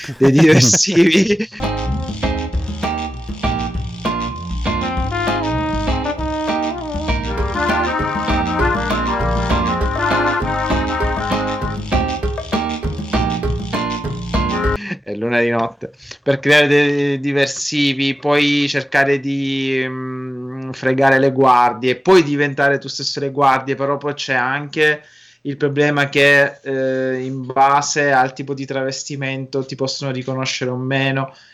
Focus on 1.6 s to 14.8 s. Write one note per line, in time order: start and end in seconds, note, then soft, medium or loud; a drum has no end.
1.60 1.93 G#1 medium
1.60 2.09 C4 medium
1.60 1.84 C4 medium
1.60 1.84 D#4 medium
1.60 1.84 G#4 medium
1.60 bombo rim medium
1.60 short guiro medium
1.64 high conga medium
1.77 short guiro medium
1.92 2.05 D#2 medium
1.92 high conga soft
1.92 long guiro medium
2.08 2.20 G#1 medium
2.08 high conga medium
2.22 2.48 D#2 medium
2.22 2.44 C4 medium
2.22 2.45 D#4 medium
2.22 2.45 G#4 medium
2.22 bombo low medium
2.22 bombo rim medium
2.22 high conga medium
2.22 short guiro medium
2.38 short guiro medium
2.53 3.14 D#2 medium
2.53 bombo low medium
2.53 high conga soft
2.53 long guiro medium
2.68 high conga medium
2.83 3.05 A#3 medium
2.83 3.05 D#4 medium
2.83 3.05 G4 medium
2.83 bombo rim medium
2.83 high conga medium
2.83 short guiro medium
2.98 short guiro medium
3.14 3.26 A#1 medium
3.14 high conga soft
3.14 long guiro medium
3.29 3.41 D#2 medium
3.29 high conga medium
3.43 3.69 A#1 medium
3.43 3.65 A#3 medium
3.43 3.66 D#4 medium
3.43 3.66 G4 medium
3.43 bombo low medium
3.43 bombo rim medium
3.43 high conga medium
3.43 short guiro medium
3.59 short guiro medium
3.74 4.36 A#1 medium
3.74 bombo low medium
3.74 high conga soft
3.74 long guiro medium
4.04 4.27 A#3 medium
4.04 4.27 D4 medium
4.04 4.27 F4 medium
4.04 bombo rim medium
4.04 high conga medium
4.04 short guiro medium
4.20 short guiro medium
4.36 4.48 F2 medium
4.36 high conga soft
4.36 long guiro medium
4.50 4.63 A#1 medium
4.66 4.99 F2 medium
4.66 4.87 A#3 medium
4.66 4.87 D4 medium
4.66 4.88 F4 loud
4.66 bombo low medium
4.66 bombo rim medium
4.66 high conga medium
4.66 short guiro medium
4.81 5.10 C4 medium
4.81 short guiro medium
4.97 5.58 G#1 medium
4.97 bombo low medium
4.97 high conga soft
4.97 long guiro medium
5.12 5.44 F4 loud
5.27 5.48 C4 medium
5.27 5.48 D#4 medium
5.27 5.49 G#4 medium
5.27 bombo rim medium
5.27 high conga medium
5.27 short guiro medium
5.43 5.88 D#4 loud
5.43 short guiro medium
5.58 5.70 D#2 medium
5.58 high conga soft
5.58 long guiro medium
5.73 5.85 G#1 medium
5.73 high conga medium
5.87 6.12 D#2 medium
5.87 6.09 C4 medium
5.87 6.03 C4 medium
5.87 6.09 D#4 medium
5.87 6.09 G#4 medium
5.87 bombo low medium
5.87 bombo rim medium
5.87 high conga medium
5.87 short guiro medium
6.04 6.11 D4 medium
6.04 short guiro medium
6.18 6.78 D#2 medium
6.18 6.74 D#4 medium
6.18 bombo low medium
6.18 high conga soft
6.18 long guiro medium
6.48 6.69 A#3 medium
6.48 6.70 D#4 medium
6.48 6.70 G4 medium
6.48 bombo rim medium
6.48 high conga medium
6.48 short guiro medium
6.63 short guiro medium
6.72 6.83 F4 medium
6.78 6.90 A#1 medium
6.78 6.92 D#4 medium
6.78 high conga soft
6.78 long guiro medium
6.91 7.06 D#2 medium
6.91 7.01 D4 medium
6.91 high conga medium
7.00 7.09 D#4 medium
7.08 7.33 A#1 medium
7.08 7.30 A#3 medium
7.08 7.30 D#4 medium
7.08 7.30 A#4 medium
7.08 bombo low medium
7.08 bombo rim medium
7.08 high conga medium
7.08 short guiro medium
7.24 7.53 G3 medium
7.24 7.53 A#3 medium
7.24 short guiro medium
7.38 7.87 D#2 medium
7.38 bombo low medium
7.38 cowbell loud
7.38 high conga soft
7.38 long guiro medium
7.54 7.82 D4 medium
7.54 7.85 F4 loud
7.54 high conga medium
7.68 7.90 A#3 medium
7.68 7.90 D#4 medium
7.68 7.91 G4 medium
7.68 bombo rim medium
7.68 cowbell medium
7.68 high conga medium
7.68 short guiro medium
7.84 8.41 C4 medium
7.84 8.42 D#4 loud
7.84 short guiro medium
7.99 8.24 D#2 medium
7.99 cowbell medium
7.99 high conga soft
7.99 low conga medium
7.99 long guiro medium
8.15 high conga medium
8.28 8.54 F2 medium
8.28 8.50 A#3 medium
8.28 8.50 D#4 medium
8.28 8.50 G4 medium
8.28 bombo low medium
8.28 bombo rim medium
8.28 cowbell medium
8.28 high conga medium
8.28 short guiro medium
8.45 8.59 C4 medium
8.45 8.60 D#4 medium
8.45 short guiro medium
8.59 9.08 A#1 medium
8.59 8.73 D4 medium
8.59 8.75 F4 loud
8.59 bombo low medium
8.59 cowbell loud
8.59 high conga soft
8.59 low conga medium
8.59 long guiro medium
8.74 8.88 A#3 medium
8.74 8.89 D4 medium
8.74 high conga medium
8.89 9.04 G#3 medium
8.89 9.11 A#3 medium
8.89 9.06 C4 medium
8.89 9.11 D4 medium
8.89 9.12 F4 medium
8.89 bombo rim medium
8.89 cowbell medium
8.89 high conga loud
8.89 short guiro medium
9.05 9.62 G3 medium
9.05 9.68 A#3 medium
9.05 short guiro medium
9.20 9.44 A#1 loud
9.20 cowbell medium
9.20 high conga soft
9.20 low conga medium
9.20 long guiro medium
9.36 high conga medium
9.50 9.75 F2 medium
9.50 9.72 A#3 medium
9.50 9.72 D4 medium
9.50 9.72 F4 loud
9.50 bombo low medium
9.50 bombo rim medium
9.50 cowbell medium
9.50 high conga medium
9.50 low timbale medium
9.50 short guiro medium
9.66 9.94 G#3 medium
9.66 9.97 C4 medium
9.66 short guiro medium
9.81 10.30 G#1 medium
9.81 bombo low medium
9.81 cowbell loud
9.81 high conga soft
9.81 long guiro medium
9.96 10.39 D4 medium
9.96 10.39 F4 medium
9.96 bombo rim medium
10.11 10.32 C4 medium
10.11 10.32 D#4 medium
10.11 10.32 G#4 medium
10.11 bombo rim medium
10.11 cowbell medium
10.11 high conga medium
10.11 short guiro medium
10.26 short guiro medium
10.40 10.66 G#1 medium
10.40 10.84 C4 medium
10.40 10.85 D#4 medium
10.40 cowbell medium
10.40 high conga soft
10.40 low conga medium
10.40 long guiro medium
10.70 10.96 D#2 medium
10.70 10.92 C4 medium
10.70 10.92 D#4 medium
10.70 10.92 G#4 medium
10.70 bombo low medium
10.70 bombo rim medium
10.70 cowbell medium
10.70 high conga medium
10.70 low timbale medium
10.70 short guiro medium
10.87 11.15 C4 medium
10.87 11.19 D#4 medium
10.87 short guiro medium
11.00 11.51 G#1 medium
11.00 bombo low medium
11.00 cowbell loud
11.00 high conga soft
11.00 long guiro medium
11.17 11.74 G#3 medium
11.17 11.74 C4 medium
11.17 bombo rim medium
11.17 high conga medium
11.31 11.53 C4 medium
11.31 11.53 D#4 medium
11.31 11.53 G#4 medium
11.31 bombo rim medium
11.31 cowbell medium
11.31 high conga medium
11.31 short guiro medium
11.47 short guiro medium
11.62 11.87 G#1 medium
11.62 cowbell medium
11.62 high conga soft
11.62 low conga medium
11.62 long guiro medium
11.77 high conga medium
11.92 12.17 D#2 medium
11.92 12.14 C4 medium
11.92 12.14 D#4 medium
11.92 12.14 G4 medium
11.92 bombo low medium
11.92 bombo rim medium
11.92 cowbell medium
11.92 high conga medium
11.92 low conga medium
11.92 low timbale medium
11.92 short guiro medium
12.08 short guiro medium
12.23 12.72 D#2 medium
12.23 bombo low medium
12.23 cowbell loud
12.23 high conga soft
12.23 long guiro medium
12.38 bombo rim medium
12.52 12.74 A#3 medium
12.52 12.75 D#4 medium
12.52 12.75 G4 medium
12.52 bombo rim medium
12.52 cowbell medium
12.52 high conga loud
12.52 short guiro medium
12.69 short guiro medium
12.83 13.08 D#2 medium
12.83 cowbell medium
12.83 high conga soft
12.83 low conga medium
12.83 long guiro medium
12.99 high conga medium
13.13 13.38 A#1 medium
13.13 13.35 A#3 loud
13.13 13.35 D#4 medium
13.13 13.35 G4 medium
13.13 bombo low medium
13.13 bombo rim medium
13.13 cowbell medium
13.13 high conga medium
13.13 low timbale medium
13.13 short guiro medium
13.30 short guiro medium
13.43 13.93 A#1 medium
13.43 bombo low medium
13.43 cowbell loud
13.43 high conga soft
13.43 low conga medium
13.43 long guiro medium
13.59 high conga medium
13.73 13.95 A#3 medium
13.73 13.95 D4 medium
13.73 13.95 F4 medium
13.73 bombo rim medium
13.73 cowbell medium
13.73 high conga medium
13.73 short guiro medium
13.90 short guiro medium
14.04 14.29 A#1 medium
14.04 cowbell medium
14.04 high conga soft
14.04 low conga medium
14.04 long guiro medium
14.34 14.59 F2 medium
14.34 14.56 A#3 medium
14.34 14.56 D4 medium
14.34 14.56 F4 medium
14.34 bombo low medium
14.34 bombo rim medium
14.34 cowbell medium
14.34 high conga medium
14.34 low conga medium
14.34 short guiro medium
14.49 14.76 G#3 medium
14.49 14.76 C4 loud
14.49 short guiro medium
14.64 14.76 G#1 medium
14.64 bombo low medium
14.64 cowbell loud
14.64 high conga soft
14.64 long guiro medium